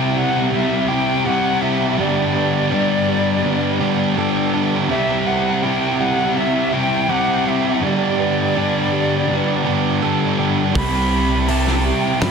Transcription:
0.00 0.15 C3 medium
0.00 0.50 C3 medium
0.00 0.16 G3 medium
0.00 0.52 G3 medium
0.00 1.24 G3 medium
0.00 0.53 C4 medium
0.00 0.89 C4 medium
0.00 0.88 E4 medium
0.00 0.88 G4 medium
0.00 0.19 G5 medium
0.17 1.98 G3 medium
0.17 0.53 F#5 loud
0.51 1.24 C3 loud
0.51 0.91 G3 loud
0.51 0.87 C4 loud
0.51 0.90 E5 medium
0.88 1.26 G3 medium
0.88 1.27 C4 medium
0.88 1.24 C4 medium
0.88 1.25 E4 medium
0.88 1.26 G4 medium
0.88 1.27 G5 loud
1.24 1.96 C3 medium
1.24 1.98 G3 medium
1.24 2.00 G3 medium
1.24 1.62 C4 medium
1.24 1.97 C4 medium
1.24 1.61 E4 medium
1.24 1.60 G4 medium
1.24 1.63 F#5 loud
1.61 1.97 C4 medium
1.61 1.96 E4 medium
1.61 1.99 G4 medium
1.61 1.98 E5 loud
1.97 2.69 G2 medium
1.97 3.07 G2 medium
1.97 3.07 D3 medium
1.97 2.71 D3 loud
1.97 2.70 G3 loud
1.97 2.73 G3 loud
1.97 2.71 B3 loud
1.97 2.71 D4 medium
1.97 2.73 G4 loud
1.97 4.50 D5 loud
2.35 3.44 B3 medium
2.70 3.42 G2 medium
2.70 3.43 D3 medium
2.70 3.82 G3 medium
2.70 3.46 G3 medium
2.70 3.81 B3 medium
2.70 3.80 D4 medium
2.70 3.80 G4 medium
3.08 4.90 G3 medium
3.43 4.14 G2 loud
3.43 3.82 D3 loud
3.43 3.80 G3 loud
3.43 6.95 B3 medium
3.80 4.16 D3 medium
3.80 4.18 G3 medium
3.80 4.16 G3 medium
3.80 4.17 B3 medium
3.80 4.17 D4 medium
3.80 4.18 G4 medium
4.16 4.87 G2 medium
4.16 4.88 D3 medium
4.16 4.55 G3 medium
4.16 4.90 G3 medium
4.16 4.55 B3 medium
4.16 4.53 D4 medium
4.16 4.53 G4 medium
4.16 4.90 A4 medium
4.54 4.90 G3 medium
4.54 4.90 B3 medium
4.54 4.88 D4 medium
4.54 4.92 G4 medium
4.89 5.62 C3 loud
4.89 5.99 C3 medium
4.89 5.62 G3 loud
4.89 5.64 G3 loud
4.89 5.62 C4 loud
4.89 5.65 C4 loud
4.89 5.63 E4 medium
4.89 5.65 G4 medium
4.89 5.28 E5 loud
5.26 5.64 F#5 medium
5.63 6.35 C3 medium
5.63 7.08 G3 medium
5.63 6.37 G3 medium
5.63 6.74 C4 medium
5.63 6.37 C4 medium
5.63 6.73 E4 medium
5.63 6.72 G4 medium
5.63 6.01 G5 loud
6.00 7.82 G3 medium
6.00 6.38 F#5 loud
6.36 7.07 C3 loud
6.36 6.75 G3 loud
6.36 6.71 C4 loud
6.36 6.75 E5 loud
6.72 7.10 G3 medium
6.72 7.10 C4 medium
6.72 7.09 C4 medium
6.72 7.09 E4 medium
6.72 7.11 G4 medium
6.72 7.11 G5 loud
7.08 7.79 C3 medium
7.08 7.82 G3 medium
7.08 7.84 G3 medium
7.08 7.46 C4 medium
7.08 7.81 C4 medium
7.08 7.45 E4 medium
7.08 7.45 G4 medium
7.08 7.50 F#5 loud
7.45 7.81 C4 medium
7.45 7.80 E4 medium
7.45 7.84 G4 medium
7.45 7.83 E5 loud
7.81 8.53 G2 loud
7.81 8.92 G2 medium
7.81 8.92 D3 medium
7.81 8.55 D3 loud
7.81 8.55 G3 medium
7.81 8.57 G3 loud
7.81 8.56 B3 loud
7.81 8.56 D4 loud
7.81 8.57 G4 medium
7.81 10.35 D5 loud
8.19 9.28 B3 medium
8.54 9.27 G2 medium
8.54 9.28 D3 medium
8.54 9.67 G3 medium
8.54 9.31 G3 medium
8.54 9.66 B3 medium
8.54 9.65 D4 medium
8.54 9.64 G4 medium
8.92 10.75 G3 medium
9.28 10.00 G2 loud
9.28 9.66 D3 loud
9.28 9.63 G3 loud
9.28 12.30 B3 medium
9.64 10.02 D3 medium
9.64 10.03 G3 medium
9.64 10.01 G3 medium
9.64 10.02 B3 medium
9.64 10.02 D4 medium
9.64 10.03 G4 medium
10.01 10.72 G2 medium
10.01 10.73 D3 medium
10.01 10.40 G3 medium
10.01 10.75 G3 medium
10.01 10.39 B3 medium
10.01 10.38 D4 medium
10.01 10.38 G4 medium
10.01 10.75 A4 medium
10.38 10.75 G3 medium
10.38 10.76 B3 medium
10.38 10.73 D4 medium
10.38 10.77 G4 medium
10.74 11.91 C2 loud
10.74 11.46 C3 medium
10.74 11.85 C3 medium
10.74 11.47 G3 loud
10.74 11.49 G3 loud
10.74 11.47 C4 medium
10.74 11.49 C4 loud
10.74 11.48 E4 medium
10.74 11.50 G4 loud
10.74 11.50 B5 loud
10.74 kick loud
10.74 open hi-hat medium
11.48 12.19 C3 medium
11.48 12.30 G3 medium
11.48 12.22 G3 medium
11.48 12.30 C4 medium
11.48 12.23 C4 medium
11.48 12.30 E4 medium
11.48 12.30 G4 medium
11.48 11.86 A5 medium
11.48 open hi-hat medium
11.67 snare soft
11.85 12.30 G3 medium
11.85 12.22 G5 medium
12.21 12.30 G2 loud
12.21 12.30 C3 loud
12.21 12.30 G3 medium
12.21 12.30 C4 loud
12.21 12.30 B5 loud
12.21 snare loud
12.21 open hi-hat medium

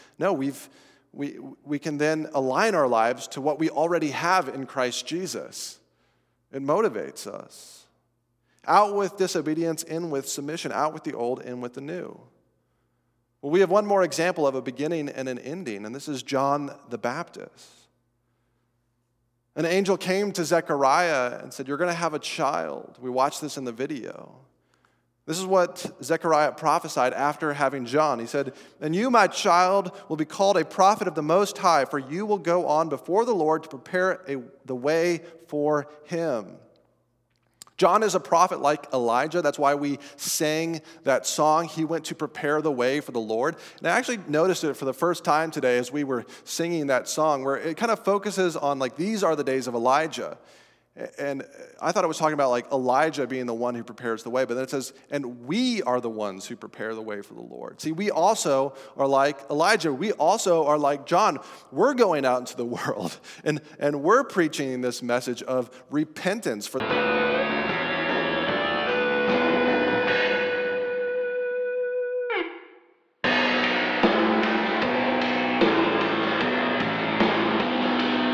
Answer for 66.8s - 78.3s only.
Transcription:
66.90 67.65 D2 medium
66.90 67.69 D3 loud
66.90 67.69 A3 loud
66.90 67.69 D4 medium
66.90 67.32 B4 medium
66.90 kick loud
66.90 floor tom medium
66.90 tambourine medium
67.30 68.47 C#5 medium
67.30 tambourine soft
67.49 floor tom medium
67.69 68.44 E2 medium
67.69 68.47 E3 medium
67.69 68.48 B3 loud
67.69 68.48 E4 loud
67.69 kick loud
67.69 tambourine medium
68.09 floor tom medium
68.09 tambourine medium
68.48 69.24 D2 loud
68.48 69.26 D3 loud
68.48 69.27 A3 loud
68.48 69.27 D4 medium
68.48 68.89 D5 loud
68.48 kick loud
68.48 floor tom medium
68.87 72.40 B4 medium
68.87 tambourine medium
69.28 70.03 B1 medium
69.28 70.06 B2 medium
69.28 70.06 F#3 loud
69.28 70.06 B3 loud
69.28 kick medium
69.28 snare medium
69.28 floor tom medium
69.28 tambourine medium
69.48 floor tom medium
69.67 floor tom medium
69.67 tambourine medium
69.88 mid tom medium
70.07 kick loud
70.07 crash medium
73.24 73.99 B1 loud
73.24 74.02 B2 loud
73.24 74.02 F#3 loud
73.24 74.02 B3 loud
73.24 kick loud
73.24 crash loud
73.64 ride medium
74.03 74.78 D2 medium
74.03 74.81 D3 medium
74.03 74.81 A3 medium
74.03 74.82 D4 loud
74.03 snare loud
74.03 ride loud
74.43 ride medium
74.63 snare soft
74.82 75.57 B1 medium
74.82 75.61 B2 medium
74.82 75.61 F#3 medium
74.82 75.61 B3 loud
74.82 kick loud
74.82 ride loud
75.21 ride medium
75.61 76.37 A1 medium
75.61 76.40 A2 medium
75.61 76.40 E3 loud
75.61 76.40 A3 loud
75.61 snare medium
75.61 ride loud
76.01 ride medium
76.21 snare soft
76.40 76.78 B1 medium
76.40 76.81 B2 medium
76.40 76.82 F#3 medium
76.40 76.82 B3 loud
76.40 kick loud
76.40 ride loud
76.80 77.56 A1 loud
76.80 77.59 A2 medium
76.80 77.60 E3 medium
76.80 77.60 A3 loud
76.80 kick loud
76.80 ride medium
77.20 snare loud
77.20 ride medium
77.60 78.34 B1 loud
77.60 78.34 B2 loud
77.60 78.34 F#3 loud
77.60 78.34 B3 loud
77.60 kick loud
77.60 ride medium
77.80 snare soft
77.99 ride loud

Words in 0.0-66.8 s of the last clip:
no, we've, we, we can then align our lives to what we already have in Christ Jesus. It motivates us. Out with disobedience, in with submission, out with the old, in with the new. Well, we have one more example of a beginning and an ending, and this is John the Baptist. An angel came to Zechariah and said, You're going to have a child. We watched this in the video. This is what Zechariah prophesied after having John. He said, And you, my child, will be called a prophet of the Most High, for you will go on before the Lord to prepare a, the way for him. John is a prophet like Elijah. That's why we sang that song. He went to prepare the way for the Lord. And I actually noticed it for the first time today as we were singing that song, where it kind of focuses on like, these are the days of Elijah. And I thought it was talking about like Elijah being the one who prepares the way, but then it says, and we are the ones who prepare the way for the Lord. See, we also are like Elijah. We also are like John. We're going out into the world and, and we're preaching this message of repentance for